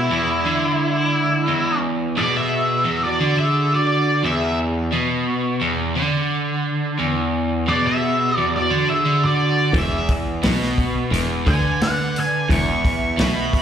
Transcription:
Already playing: G#3 E4
0.11 E2
0.45 D3
1.47 E2
2.17 B2 G#4 D5
2.36 G#4 E5
2.85 E2
3.04 F#4 D5
3.20 D3
3.39 G#4 E5
3.73 F#4 D5
4.24 E2 G#4 E5
4.92 B2
5.61 E2
5.95 D3
6.99 E2
7.67 B2 G#4 D5
7.87 G#4 E5
8.36 E2 F#4 D5
8.56 F#4 D5
8.71 D3
8.90 G#4 E5
9.06 D3
9.24 F#4 D5
9.74 E1 E2 G#4, kick, open hi-hat
9.78 E5
10.09 kick, open hi-hat
10.43 B1 B2, snare, open hi-hat
10.62 snare
10.78 kick, open hi-hat
11.12 E1 E2, open hi-hat
11.46 D2 D3 B4 G#5, kick, open hi-hat
11.81 B4 F#5, snare, open hi-hat
12.16 B4 G#5, open hi-hat
12.50 E1 E2 E5 C#6, kick, open hi-hat
12.85 kick, open hi-hat
13.18 B1 B2 E5 B5, snare, open hi-hat
13.53 kick, open hi-hat

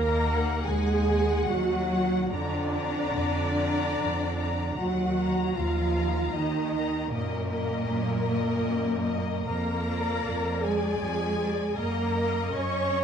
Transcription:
Already playing: D#2 A#3 A#4 A#5
0.24 F#5
0.66 D#2 G#3 G#4 G#5
1.08 F#5
1.49 D#2 F#3 F#4 F#5
1.91 F#5
2.30 F2 D3 D4 D5 A#5
2.73 A#5
3.15 F2
3.57 A#5
3.98 F2
4.40 A#5
4.78 D#2 F#3 F#4 F#5
5.19 A#5
5.56 D#2 F3 F4 F5
5.96 A#5
6.34 D#2 D#3 D#4 D#5
6.74 A#5
7.10 F#2 A#2 A#3 A#4 D#5
7.51 D#5
7.87 F#2
8.25 D#5
8.62 F#2
9.04 D#5
9.47 F2 A#3 A#4 A#5
9.88 D5
10.25 F2
10.62 G#3 G#4 D5 G#5
11.01 F2
11.39 D5
11.77 F#2 A#3 A#4 D#5 A#5
12.16 D#5
12.52 F#2 C#4 C#5 C#6
12.92 D#5

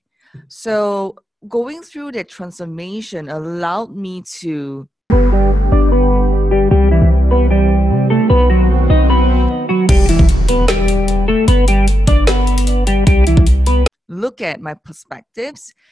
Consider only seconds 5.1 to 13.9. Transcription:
Already playing: B3 G4, downlifter
5.12 G1 D3 G3 B3 B4
5.32 G3 G4
5.72 G1 D4 D5
5.92 B3 B4
6.51 G3 G4
6.71 C2 E3 G3 C4 G4, swell
6.91 E3 E4
7.01 C2
7.31 B3 B4
7.50 G3 G4
7.90 C3
8.10 A3 A4
8.30 B1 D#3 F#3 B3 F#4 B4
8.50 F#3 F#4
8.90 B1 D#4 D#5
9.10 B3 B4
9.69 F#3 F#4
9.89 E1 G3 G4, kick, closed hi-hat, crash, impact
10.09 E3 E4, closed hi-hat
10.19 E1, kick
10.29 closed hi-hat
10.48 B3 B4, closed hi-hat
10.68 G3 G4, snare, closed hi-hat
10.88 closed hi-hat
11.08 closed hi-hat
11.28 A3 A4
11.48 G1 B3 B4, closed hi-hat
11.68 G3 G4, closed hi-hat
11.88 closed hi-hat
12.07 G1 D4 D5, kick, closed hi-hat
12.27 B3 B4, snare, closed hi-hat
12.47 closed hi-hat
12.58 closed hi-hat
12.67 closed hi-hat
12.87 G3 G4, closed hi-hat
13.07 C2 G3 G4, kick, closed hi-hat
13.27 E3 E4, closed hi-hat
13.37 C2, kick
13.47 closed hi-hat
13.66 B3 B4, closed hi-hat

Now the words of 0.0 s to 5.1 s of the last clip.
So going through that transformation allowed me to